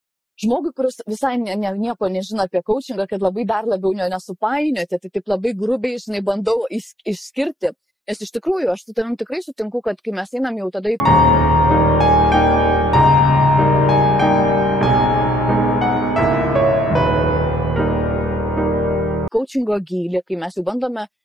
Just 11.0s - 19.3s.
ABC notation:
X:1
M:3/4
L:1/8
Q:1/4=93
K:D#phr
V:1 name="Grand piano"
a3 g =g2 | a3 g =g2 | g3 f e c | B2 A3 z |]
V:2 name="Grand piano" clef=bass
[D,,,D,,]2 [=G,A,D]2 [G,A,D]2 | [C,,,C,,]2 [=G,A,D]2 [G,A,D]2 | [B,,,,B,,,]2 [G,B,D]2 [C,,,C,,A,E]2 | [D,,,D,,]2 [=G,A,D]2 [G,A,D]2 |]